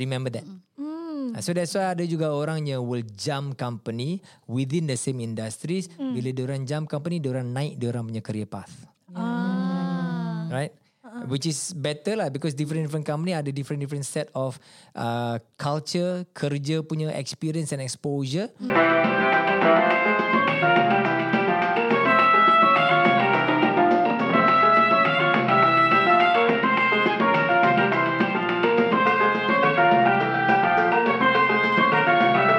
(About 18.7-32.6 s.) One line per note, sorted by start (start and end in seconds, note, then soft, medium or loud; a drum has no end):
18.70 19.13 C2 medium
18.70 19.61 G4 loud
18.70 19.61 G5 medium
18.75 18.98 E3 loud
18.75 18.99 E3 medium
18.75 18.99 E4 medium
18.75 18.99 E5 medium
18.75 high bongo medium
18.75 maracas medium
18.90 high bongo soft
18.90 high conga soft
18.90 high timbale medium
18.90 maracas soft
19.04 19.28 G3 medium
19.04 19.28 G4 medium
19.04 19.28 C5 medium
19.04 high bongo medium
19.04 high conga loud
19.04 high timbale medium
19.04 low timbale medium
19.04 claves medium
19.04 maracas medium
19.18 19.58 G2 loud
19.18 19.41 C3 medium
19.18 high conga soft
19.18 maracas soft
19.32 19.44 E3 medium
19.32 19.45 E4 medium
19.32 19.45 E5 medium
19.32 high bongo medium
19.32 high conga soft
19.32 high timbale medium
19.32 maracas medium
19.47 19.71 G3 medium
19.47 19.71 G4 medium
19.47 19.71 C5 medium
19.47 high bongo soft
19.47 high conga soft
19.47 high timbale loud
19.47 claves medium
19.47 maracas soft
19.61 20.27 F2 medium
19.61 19.77 E3 medium
19.61 19.75 A#4 medium
19.61 19.75 A#5 medium
19.61 high bongo medium
19.61 low bongo medium
19.61 high conga soft
19.61 low timbale medium
19.61 maracas medium
19.76 19.88 F3 medium
19.76 19.88 F4 medium
19.76 20.48 C5 loud
19.76 19.88 F5 medium
19.76 20.48 C6 medium
19.76 high bongo soft
19.76 high conga medium
19.76 high timbale medium
19.90 high bongo medium
19.90 high conga soft
19.90 high timbale medium
19.90 claves medium
19.90 maracas medium
20.05 20.28 G#3 medium
20.05 20.28 G#4 medium
20.05 20.28 G#5 medium
20.05 high conga soft
20.05 maracas soft
20.19 high bongo medium
20.19 high conga medium
20.19 high timbale medium
20.19 low timbale medium
20.19 maracas medium
20.33 20.73 A#1 loud
20.33 20.56 C#4 medium
20.33 20.57 C#5 medium
20.33 20.57 C#6 medium
20.33 high conga loud
20.33 maracas soft
20.47 20.61 C#5 loud
20.47 20.61 C#6 medium
20.47 high bongo medium
20.47 high conga soft
20.47 low conga medium
20.47 high timbale loud
20.47 claves medium
20.47 maracas medium
20.61 20.85 F4 medium
20.61 20.82 A#4 medium
20.61 20.85 F5 medium
20.61 20.82 A#5 medium
20.61 20.86 F6 medium
20.61 high conga soft
20.61 low conga medium
20.61 maracas soft
20.75 21.42 C2 medium
20.75 high bongo medium
20.75 low bongo medium
20.75 high conga medium
20.75 high timbale medium
20.75 low timbale medium
20.75 maracas medium
20.84 20.90 G#4 medium
20.90 21.02 G3 medium
20.90 21.76 G4 loud
20.90 21.02 G4 medium
20.90 21.02 G5 medium
20.90 21.76 G5 medium
20.90 high conga medium
20.90 high timbale medium
20.90 claves medium
20.90 maracas soft
21.05 21.28 E3 medium
21.05 21.28 E4 medium
21.05 21.29 E5 medium
21.05 high bongo medium
21.05 high conga soft
21.05 maracas medium
21.19 high bongo soft
21.19 high conga soft
21.19 high timbale medium
21.19 maracas soft
21.33 21.45 G3 medium
21.33 21.45 G4 medium
21.33 21.45 G5 medium
21.33 high bongo medium
21.33 high conga loud
21.33 high timbale medium
21.33 low timbale medium
21.33 claves medium
21.33 maracas medium
21.47 21.74 A#1 loud
21.47 21.71 F3 medium
21.47 21.71 F4 medium
21.47 21.71 F5 medium
21.47 high conga soft
21.47 maracas soft
21.61 high bongo medium
21.61 high conga soft
21.61 high timbale medium
21.61 maracas medium
21.76 21.89 G1 medium
21.76 22.00 A#3 medium
21.76 22.00 A#4 medium
21.76 22.00 A#5 medium
21.76 high bongo soft
21.76 high conga soft
21.76 high timbale loud
21.76 claves medium
21.76 maracas soft
21.90 22.56 F1 medium
21.90 22.04 C#5 medium
21.90 22.04 C#6 medium
21.90 high bongo medium
21.90 low bongo medium
21.90 high conga soft
21.90 low timbale medium
21.90 maracas medium
22.05 22.28 C4 medium
22.05 22.29 C5 medium
22.05 22.72 E5 loud
22.05 22.29 C6 medium
22.05 22.73 E6 loud
22.05 high bongo soft
22.05 high conga medium
22.05 high timbale medium
22.05 maracas soft
22.19 high bongo medium
22.19 high conga soft
22.19 high timbale medium
22.19 claves medium
22.19 maracas medium
22.33 22.57 G#3 medium
22.33 22.57 G#4 medium
22.33 22.57 G#5 medium
22.33 high conga soft
22.33 maracas soft
22.47 high bongo medium
22.47 high conga medium
22.47 high timbale medium
22.47 low timbale soft
22.47 maracas medium
22.62 23.02 A#1 loud
22.62 22.86 C#4 medium
22.62 22.86 C#5 medium
22.62 22.86 C#6 medium
22.62 high conga loud
22.62 maracas soft
22.76 22.91 F5 loud
22.76 high bongo medium
22.76 high conga soft
22.76 low conga medium
22.76 high timbale medium
22.76 claves medium
22.76 maracas medium
22.90 23.14 F4 medium
22.90 23.19 C#5 loud
22.90 23.14 F5 medium
22.90 23.19 C#6 medium
22.90 23.14 F6 medium
22.90 high conga soft
22.90 low conga medium
22.90 maracas soft
23.04 23.71 C2 medium
23.04 high bongo medium
23.04 low bongo medium
23.04 high conga medium
23.04 high timbale medium
23.04 low timbale medium
23.04 maracas medium
23.19 23.31 G3 medium
23.19 23.31 G4 medium
23.19 23.78 A#4 loud
23.19 23.31 G5 medium
23.19 23.78 A#5 medium
23.19 high conga medium
23.19 high timbale medium
23.19 claves medium
23.19 maracas soft
23.33 23.57 E3 medium
23.33 23.57 E4 medium
23.33 23.57 E5 medium
23.33 high bongo medium
23.33 high conga soft
23.33 high timbale medium
23.33 maracas medium
23.48 high bongo soft
23.48 high conga soft
23.48 high timbale loud
23.48 maracas soft
23.62 23.74 G3 medium
23.62 23.74 G4 medium
23.62 23.74 G5 medium
23.62 high bongo medium
23.62 high conga loud
23.62 high timbale medium
23.62 claves medium
23.62 maracas medium
23.76 24.03 A#1 medium
23.76 24.00 F3 medium
23.76 24.00 F4 medium
23.76 24.00 F5 medium
23.76 high conga soft
23.76 high timbale loud
23.76 maracas soft
23.91 high bongo medium
23.91 high conga soft
23.91 low timbale loud
23.91 maracas medium
24.05 24.18 G1 medium
24.05 24.28 A#3 medium
24.05 24.29 A#4 medium
24.05 24.29 A#5 medium
24.05 high conga soft
24.05 low timbale medium
24.05 claves medium
24.05 maracas soft
24.10 low bongo medium
24.19 24.85 F1 medium
24.19 24.33 C#5 medium
24.19 24.33 C#6 medium
24.19 low bongo medium
24.19 high conga soft
24.19 low timbale medium
24.19 maracas medium
24.29 25.01 E5 loud
24.29 low bongo medium
24.33 24.57 C4 medium
24.33 24.57 C5 medium
24.33 24.57 C6 medium
24.33 25.01 E6 medium
24.33 high conga medium
24.33 low timbale loud
24.33 maracas soft
24.39 low bongo medium
24.48 high bongo medium
24.48 high conga soft
24.48 high timbale medium
24.48 claves medium
24.48 maracas medium
24.62 24.86 G#3 medium
24.62 24.86 G#4 medium
24.62 24.86 G#5 medium
24.62 high conga soft
24.62 maracas soft
24.76 high bongo medium
24.76 high conga medium
24.76 high timbale medium
24.76 low timbale medium
24.76 maracas medium
24.91 25.31 A#1 medium
24.91 25.14 C#4 medium
24.91 25.15 C#5 medium
24.91 25.15 C#6 medium
24.91 high conga loud
24.91 maracas soft
25.05 25.20 F5 loud
25.05 high bongo medium
25.05 high conga soft
25.05 low conga medium
25.05 high timbale medium
25.05 claves medium
25.05 maracas medium
25.19 25.43 F4 medium
25.19 25.32 C#5 loud
25.19 25.43 F5 medium
25.19 25.33 C#6 medium
25.19 25.44 F6 medium
25.19 high conga soft
25.19 low conga medium
25.19 maracas soft
25.33 26.00 C2 medium
25.33 25.40 C#5 medium
25.33 25.40 C#6 medium
25.33 high bongo medium
25.33 low bongo medium
25.33 high conga medium
25.33 high timbale medium
25.33 low timbale medium
25.33 maracas medium
25.48 25.60 G3 medium
25.48 25.60 G4 medium
25.48 26.16 E5 loud
25.48 25.60 G5 medium
25.48 26.16 E6 loud
25.48 high conga medium
25.48 high timbale medium
25.48 claves medium
25.48 maracas soft
25.62 25.86 E3 medium
25.62 25.86 E4 medium
25.62 25.86 E5 medium
25.62 high bongo medium
25.62 high conga soft
25.62 maracas medium
25.77 high bongo soft
25.77 high conga soft
25.77 high timbale medium
25.77 maracas soft
25.91 26.03 G3 medium
25.91 26.03 G4 medium
25.91 26.03 G5 medium
25.91 high bongo medium
25.91 high conga loud
25.91 high timbale medium
25.91 low timbale medium
25.91 claves medium
25.91 maracas medium
26.05 26.45 A#1 loud
26.05 26.29 F3 medium
26.05 26.29 F4 loud
26.05 26.30 F5 medium
26.05 high conga soft
26.05 maracas soft
26.20 26.33 F5 loud
26.20 high bongo medium
26.20 high conga soft
26.20 high timbale medium
26.20 maracas medium
26.34 26.58 A#3 medium
26.34 26.58 A#4 medium
26.34 26.48 C#5 medium
26.34 26.58 A#5 medium
26.34 26.48 C#6 medium
26.34 high bongo soft
26.34 high conga soft
26.34 high timbale loud
26.34 claves medium
26.34 maracas soft
26.48 27.14 F1 medium
26.48 26.63 A#4 medium
26.48 26.63 A#5 medium
26.48 high bongo medium
26.48 low bongo medium
26.48 high conga soft
26.48 low timbale medium
26.48 maracas medium
26.62 26.86 C4 medium
26.62 27.06 C5 loud
26.62 26.87 C5 medium
26.62 27.06 C6 medium
26.62 26.87 C6 medium
26.62 high bongo soft
26.62 high conga medium
26.62 high timbale medium
26.62 maracas soft
26.77 high bongo medium
26.77 high timbale medium
26.77 claves medium
26.77 maracas medium
26.91 27.15 G#3 medium
26.91 27.15 G#4 medium
26.91 27.15 G#5 medium
26.91 high conga soft
26.91 maracas soft
27.06 27.13 G#4 medium
27.06 27.13 G#5 medium
27.06 high bongo medium
27.06 high conga medium
27.06 high timbale medium
27.06 low timbale soft
27.06 maracas medium
27.19 27.60 A#1 loud
27.19 27.43 C#4 medium
27.19 27.60 A#4 loud
27.19 27.44 C#5 medium
27.19 27.60 A#5 medium
27.19 27.44 C#6 medium
27.19 high conga loud
27.19 maracas soft
27.34 high bongo medium
27.34 high conga soft
27.34 low conga loud
27.34 high timbale medium
27.34 claves medium
27.34 maracas medium
27.49 27.72 F4 medium
27.49 27.72 F5 medium
27.49 27.72 F6 medium
27.49 high conga soft
27.49 low conga medium
27.49 maracas soft
27.62 28.29 C2 medium
27.62 27.70 C5 medium
27.62 27.70 C6 medium
27.62 high bongo medium
27.62 low bongo medium
27.62 high conga medium
27.62 high timbale medium
27.62 low timbale medium
27.62 maracas medium
27.77 27.89 G3 medium
27.77 27.89 G4 medium
27.77 27.84 A#4 loud
27.77 27.89 G5 medium
27.77 27.84 A#5 medium
27.77 high conga medium
27.77 high timbale medium
27.77 claves medium
27.77 maracas soft
27.91 28.15 E3 medium
27.91 28.15 E4 medium
27.91 28.32 C5 loud
27.91 28.15 E5 medium
27.91 28.32 C6 medium
27.91 high bongo medium
27.91 high conga soft
27.91 maracas medium
28.06 high bongo soft
28.06 high conga soft
28.06 high timbale medium
28.06 maracas soft
28.20 28.32 G3 medium
28.20 28.32 G4 medium
28.20 28.32 G5 medium
28.20 high bongo medium
28.20 high conga medium
28.20 high timbale medium
28.20 low timbale medium
28.20 claves medium
28.20 maracas medium
28.34 28.74 A#1 loud
28.34 28.58 F3 medium
28.34 28.58 F4 medium
28.34 28.88 F5 medium
28.34 28.59 F5 medium
28.34 high conga soft
28.34 maracas soft
28.49 high bongo medium
28.49 high conga soft
28.49 high timbale medium
28.49 maracas medium
28.63 28.87 A#3 medium
28.63 28.87 A#4 medium
28.63 28.87 A#5 medium
28.63 high bongo medium
28.63 high conga soft
28.63 high timbale loud
28.63 claves medium
28.63 maracas soft
28.77 29.44 F1 medium
28.77 28.84 A#4 medium
28.77 28.84 A#5 medium
28.77 high bongo loud
28.77 low timbale medium
28.77 maracas medium
28.91 29.03 C4 medium
28.91 29.59 C5 loud
28.91 29.04 C5 medium
28.91 29.59 C6 medium
28.91 29.04 C6 medium
28.91 low bongo medium
28.91 high conga medium
28.91 high timbale medium
28.91 maracas soft
29.06 cowbell loud
29.06 high conga soft
29.06 low agogo loud
29.06 claves medium
29.06 maracas medium
29.20 29.44 G#3 medium
29.20 29.44 G#4 medium
29.20 29.44 G#5 medium
29.20 high conga soft
29.20 low agogo medium
29.20 maracas soft
29.34 cowbell medium
29.34 high conga medium
29.34 low timbale medium
29.34 maracas medium
29.48 29.89 A#1 medium
29.48 29.72 C#4 medium
29.48 29.73 C#5 medium
29.48 29.73 C#6 medium
29.48 cowbell medium
29.48 high conga loud
29.48 low agogo medium
29.48 maracas soft
29.63 29.78 C#5 loud
29.63 29.78 C#6 medium
29.63 cowbell loud
29.63 high conga soft
29.63 low conga medium
29.63 low agogo loud
29.63 claves medium
29.63 maracas medium
29.77 30.01 F4 medium
29.77 30.04 A#4 medium
29.77 30.01 F5 medium
29.77 30.04 A#5 medium
29.77 30.01 F6 medium
29.77 high conga soft
29.77 maracas soft
29.91 30.58 C2 medium
29.91 cowbell medium
29.91 high conga loud
29.91 low timbale medium
29.91 low agogo medium
29.91 maracas medium
30.05 30.18 G3 medium
30.05 30.91 G4 loud
30.05 30.18 G4 medium
30.05 30.92 G5 medium
30.05 30.18 G5 medium
30.05 high conga medium
30.05 low agogo medium
30.05 claves medium
30.05 maracas soft
30.20 30.44 E3 medium
30.20 30.44 E4 medium
30.20 30.44 E5 medium
30.20 cowbell loud
30.20 maracas medium
30.34 cowbell medium
30.34 high conga soft
30.34 low agogo loud
30.34 maracas soft
30.48 30.61 G3 medium
30.48 30.61 G4 medium
30.48 30.61 G5 medium
30.48 cowbell medium
30.48 high conga medium
30.48 low timbale medium
30.48 low agogo loud
30.48 claves medium
30.48 maracas medium
30.63 30.90 A#1 loud
30.63 30.87 F3 loud
30.63 30.87 F4 medium
30.63 30.87 F5 medium
30.63 cowbell medium
30.63 high conga soft
30.63 maracas soft
30.77 cowbell loud
30.77 high conga soft
30.77 low agogo medium
30.77 maracas medium
30.91 31.05 G1 medium
30.91 31.15 A#3 medium
30.91 31.15 A#4 medium
30.91 31.16 A#5 medium
30.91 high conga soft
30.91 low agogo loud
30.91 claves medium
30.91 maracas soft
31.06 31.72 F1 medium
31.06 31.13 C#5 medium
31.06 31.13 C#6 medium
31.06 cowbell medium
31.06 high conga soft
31.06 low timbale medium
31.06 maracas medium
31.20 31.44 C4 medium
31.20 31.88 C5 loud
31.20 31.44 C5 medium
31.20 31.44 C6 medium
31.20 31.88 C6 loud
31.20 high conga medium
31.20 low agogo medium
31.20 maracas soft
31.34 cowbell loud
31.34 high conga soft
31.34 low agogo loud
31.34 claves medium
31.34 maracas medium
31.49 31.72 G#3 medium
31.49 31.73 G#4 medium
31.49 31.73 G#5 medium
31.49 high conga soft
31.49 low agogo medium
31.49 maracas soft
31.63 cowbell medium
31.63 high conga medium
31.63 low timbale medium
31.63 maracas medium
31.77 32.17 A#1 loud
31.77 32.01 C#4 medium
31.77 32.01 C#5 medium
31.77 32.02 C#6 medium
31.77 cowbell medium
31.77 high conga loud
31.77 low agogo medium
31.77 maracas soft
31.91 32.05 A#4 loud
31.91 32.05 A#5 medium
31.91 cowbell loud
31.91 high conga soft
31.91 low conga medium
31.91 low agogo loud
31.91 claves medium
31.91 maracas medium
32.06 32.30 F4 medium
32.06 32.33 C#5 loud
32.06 32.30 F5 medium
32.06 32.33 C#6 medium
32.06 32.30 F6 medium
32.06 high conga soft
32.06 low conga medium
32.06 maracas soft
32.20 32.59 C2 medium
32.20 cowbell medium
32.20 high conga loud
32.20 low timbale medium
32.20 low agogo medium
32.20 maracas medium
32.34 32.46 G3 medium
32.34 32.47 G4 medium
32.34 32.59 E5 loud
32.34 32.47 G5 medium
32.34 32.59 E6 medium
32.34 high conga medium
32.34 low agogo loud
32.34 claves medium
32.34 maracas soft
32.48 32.59 E3 medium
32.48 32.59 E4 medium
32.48 32.59 E5 medium
32.48 cowbell loud
32.48 high conga soft
32.48 maracas medium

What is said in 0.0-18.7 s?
Remember that. Ah, So that's why ada juga orang yang will jump company within the same industries. Bila diorang jump company, diorang naik diorang punya career path. Ah. Right? Which is better lah because different different company ada different different set of uh, culture, kerja punya experience and exposure